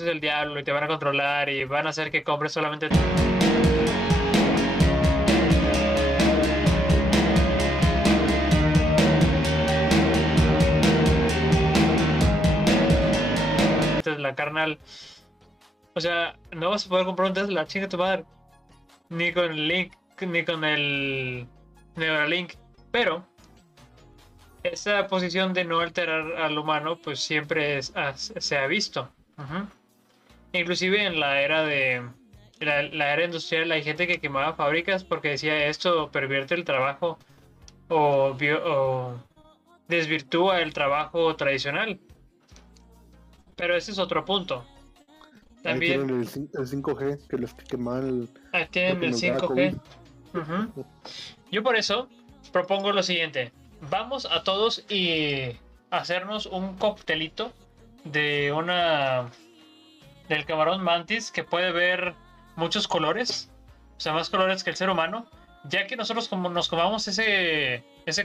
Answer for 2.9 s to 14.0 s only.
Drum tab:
HH |x-x-x-x-x-x-x-x-|x-x-x-x-x-x-x-x-|x-x-x-x-x-x-x-x-|x-x-x-x-x-x-x-x-|
SD |----o--o----o---|----o--o----o---|----o-------o---|----o-------o---|
BD |o-o---o---o-----|o-o---o---------|o-o---o---o-----|o-o---o---------|

HH |x-x-x-x-x-x-x-x-|x-x-x-x-x-x-x-x-|
SD |----o-------o---|----o--o----o---|
BD |o-o---o---o-----|o-o---o---------|